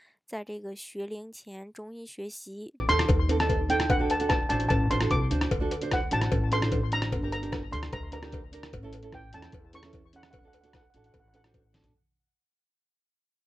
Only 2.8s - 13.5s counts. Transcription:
2.88 upright bass D#2, nylon-string guitar C4 D#4 A4, steel pan C6, closed hi-hat
2.99 cross-stick, closed hi-hat
3.09 upright bass D#2, kick, closed hi-hat, cowbell
3.29 nylon-string guitar C4 D#4 A4, closed hi-hat, cowbell
3.39 nylon-string guitar C4 D#4 A4, steel pan A5, cross-stick, closed hi-hat
3.49 kick, closed hi-hat, cowbell
3.69 nylon-string guitar C4 D#4 A4, steel pan G5, closed hi-hat
3.80 cross-stick, closed hi-hat
3.90 upright bass D2, steel pan F#5, kick, closed hi-hat, cowbell
3.99 nylon-string guitar D4 F#4 A4
4.10 steel pan A5, closed hi-hat, cowbell
4.20 nylon-string guitar D4 F#4 A4, closed hi-hat
4.29 steel pan A5, kick, cross-stick, closed hi-hat, cowbell
4.49 upright bass A1, nylon-string guitar D4 F#4 C5, steel pan A5, closed hi-hat
4.60 closed hi-hat
4.69 upright bass A1, steel pan A5, kick, closed hi-hat, cowbell
4.90 upright bass A1, nylon-string guitar D4 F#4 C5, steel pan C6, closed hi-hat, cowbell
5.00 nylon-string guitar D4 F#4 A4, cross-stick, closed hi-hat
5.11 upright bass C2, steel pan D6, kick, closed hi-hat, cowbell
5.30 upright bass D2, nylon-string guitar D4 F#4 C5, closed hi-hat
5.41 cross-stick, closed hi-hat
5.51 upright bass D2, kick, closed hi-hat, cowbell
5.60 nylon-string guitar D4 F#4 A4
5.71 closed hi-hat, cowbell
5.81 nylon-string guitar D4 F#4 C5, closed hi-hat
5.91 steel pan F#5, kick, cross-stick, closed hi-hat, cowbell
6.11 upright bass A1, nylon-string guitar D4 F#4 C5, steel pan A5, closed hi-hat
6.22 cross-stick, closed hi-hat
6.32 upright bass A1, kick, closed hi-hat, cowbell
6.51 nylon-string guitar D4 F#4 A4, steel pan C6, closed hi-hat, cowbell
6.61 nylon-string guitar D4 F#4 C5, cross-stick, closed hi-hat
6.72 kick, closed hi-hat, cowbell
6.92 nylon-string guitar D4 F#4 C5, steel pan A#5, closed hi-hat
7.02 cross-stick, closed hi-hat
7.12 upright bass G1, kick, closed hi-hat, cowbell
7.22 nylon-string guitar D4 G4 A#4
7.32 steel pan A#5, closed hi-hat, cowbell
7.42 nylon-string guitar D4 G4 A#4, closed hi-hat
7.52 kick, cross-stick, closed hi-hat, cowbell
7.71 upright bass D2, nylon-string guitar D4 G4 A4, steel pan C6, closed hi-hat
7.83 cross-stick, closed hi-hat
7.93 upright bass D2, steel pan A#5, kick, closed hi-hat, cowbell
8.12 nylon-string guitar D4 G4 A#4, steel pan A#5, closed hi-hat, cowbell
8.22 nylon-string guitar D4 G4 A#4, cross-stick, closed hi-hat
8.33 kick, closed hi-hat, cowbell
8.52 nylon-string guitar D4 G4 A#4, closed hi-hat
8.63 cross-stick, closed hi-hat
8.73 upright bass A1, kick, closed hi-hat, cowbell
8.83 nylon-string guitar C#4 E4 A4
8.93 closed hi-hat, cowbell
9.03 nylon-string guitar C#4 E4 A4, closed hi-hat
9.13 steel pan G5, kick, cross-stick, closed hi-hat, cowbell
9.33 upright bass E2, nylon-string guitar C#4 E4 A4, steel pan A5, closed hi-hat
9.42 cross-stick, closed hi-hat
9.52 upright bass E2, kick, closed hi-hat, cowbell
9.73 nylon-string guitar C#4 E4 A4, steel pan C#6, closed hi-hat, cowbell
9.83 nylon-string guitar C#4 E4 A4, cross-stick, closed hi-hat
9.93 kick, closed hi-hat, cowbell
10.13 nylon-string guitar C#4 E4 A4, steel pan F#5, closed hi-hat
10.23 cross-stick, closed hi-hat
10.31 upright bass D2, steel pan F#5, kick, closed hi-hat, cowbell
10.39 steel pan F#5
10.43 nylon-string guitar D4 F#4 A4
10.48 steel pan F#5
10.53 steel pan F#5, closed hi-hat, cowbell
10.61 nylon-string guitar D4 F#4 A4, steel pan F#5, closed hi-hat
10.68 steel pan F#5
10.73 steel pan F#5, kick, cross-stick, closed hi-hat, cowbell
10.83 steel pan F#5
10.90 steel pan F#5, closed hi-hat
10.94 upright bass A1, nylon-string guitar D4 F#4 A4, steel pan F#5
11.04 steel pan F#5, closed hi-hat
11.13 upright bass A1, steel pan F#5, kick, closed hi-hat, cowbell
11.20 steel pan F#5
11.28 steel pan F#5
11.33 nylon-string guitar D4 F#4 A4, steel pan F#5, closed hi-hat, cowbell
11.44 nylon-string guitar D4 F#4 C5, cross-stick, closed hi-hat
11.54 kick, closed hi-hat, cowbell
11.73 nylon-string guitar D4 F#4 A4, snare, closed hi-hat
11.84 closed hi-hat, floor tom

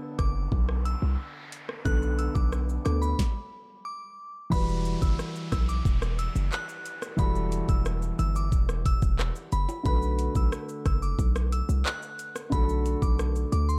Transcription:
Already playing: grand piano D3 B3 A4, noise sweep
0.19 808-style bass F#1, synth bell D6, kick, cross-stick, closed hi-hat
0.52 808-style bass B1, kick
0.69 cross-stick
0.85 synth bell E6, closed hi-hat
1.02 808-style bass C2
1.52 closed hi-hat
1.69 cross-stick
1.85 808-style bass B1, grand piano D3 B3 A4, synth bell F#6, kick, shaker
2.02 shaker
2.19 synth bell E6, closed hi-hat, shaker
2.35 808-style bass B1, synth bell D6, kick, shaker
2.52 cross-stick, shaker
2.69 shaker
2.85 808-style bass D2, grand piano D3 B3 A4, synth bell D6, cross-stick, closed hi-hat, shaker
3.02 synth bell B5, shaker
3.19 kick, snare
3.85 synth bell D6
4.50 808-style bass E1, grand piano E3 G3 F#4, synth bell B5, kick, crash, downlifter, shaker, maracas
4.55 grand piano B4
4.69 maracas, shaker
4.85 closed hi-hat, shaker, maracas
5.02 808-style bass F#1, synth bell E6, kick, shaker, maracas
5.19 cross-stick, maracas, shaker
5.35 maracas, shaker
5.52 808-style bass B1, synth bell E6, kick, cross-stick, closed hi-hat, shaker, maracas
5.69 synth bell D6, maracas, shaker
5.85 808-style bass E1, kick, maracas, shaker
6.02 cross-stick, maracas, shaker
6.19 synth bell E6, closed hi-hat, shaker
6.35 808-style bass F#1, maracas, shaker
6.52 synth bell F#6, clap, maracas, shaker
6.69 maracas, shaker
6.85 closed hi-hat, maracas, shaker
7.02 cross-stick, maracas, shaker
7.17 808-style bass E1, grand piano E3 G3 F#4, synth bell B5, kick, maracas, shaker
7.21 grand piano A4
7.35 maracas, shaker
7.52 closed hi-hat, maracas, shaker
7.68 808-style bass E1, synth bell E6, kick, maracas, shaker
7.85 cross-stick, maracas, shaker
8.02 maracas, shaker
8.19 808-style bass G1, synth bell E6, closed hi-hat, maracas, shaker
8.35 synth bell D6, maracas, shaker
8.52 808-style bass E1, kick, maracas, shaker
8.69 cross-stick, maracas, shaker
8.86 synth bell E6, kick, closed hi-hat, shaker
9.02 808-style bass E1, kick, maracas, shaker
9.19 cross-stick, clap, maracas, shaker
9.35 maracas, shaker
9.52 808-style bass F#1, synth bell B5, closed hi-hat, maracas, shaker
9.69 high timbale, maracas, shaker
9.83 808-style bass B1, grand piano D3 A3 F#4, synth bell B5, kick, maracas, shaker
9.88 grand piano B4
10.02 maracas, shaker
10.19 closed hi-hat, shaker, maracas
10.35 808-style bass B1, synth bell E6, kick, maracas, shaker
10.52 cross-stick, maracas, shaker
10.69 maracas, shaker
10.86 808-style bass F#1, synth bell E6, kick, cross-stick, closed hi-hat, shaker, maracas
11.02 synth bell D6, shaker, maracas
11.19 808-style bass B1, kick, maracas, shaker
11.35 cross-stick, maracas, shaker
11.52 synth bell E6, closed hi-hat, shaker
11.69 808-style bass C2, maracas, shaker
11.85 synth bell F#6, clap, maracas, shaker
12.02 maracas, shaker
12.19 closed hi-hat, maracas, shaker
12.36 cross-stick, maracas, shaker
12.50 808-style bass B1, grand piano D3 A3 F#4, synth bell B5, kick, shaker, maracas
12.54 grand piano A4
12.69 maracas, shaker
12.86 closed hi-hat, maracas, shaker
13.02 808-style bass B1, synth bell D6, kick, shaker, maracas
13.19 cross-stick, maracas, shaker
13.35 maracas, shaker
13.52 808-style bass D2, synth bell D6, closed hi-hat, shaker, maracas
13.69 synth bell C6, maracas, shaker

